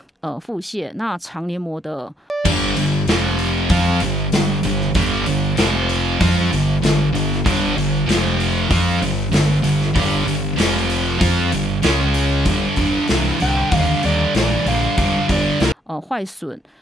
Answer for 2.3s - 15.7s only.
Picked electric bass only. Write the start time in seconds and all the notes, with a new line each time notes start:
2.46 G1
2.77 G1
3.08 F1
3.71 F2
4.02 G1
4.33 G1
4.65 G1
4.95 G1
5.27 G1
5.58 F1
6.21 F2
6.53 G1
6.83 G1
7.14 G1
7.46 G1
7.77 G1
8.08 F1
8.71 F2
9.02 G1
9.32 G1
9.63 G1
9.96 G1
10.26 G1
10.58 F1
11.21 F2
11.53 G1
11.85 C#2
12.46 G1
12.77 G1
13.11 C2
13.42 C2
13.72 D#2
14.05 D#2
14.35 A#1
14.66 A#1
14.98 G1
15.30 G1
15.61 C2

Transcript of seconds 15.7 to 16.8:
呃坏损。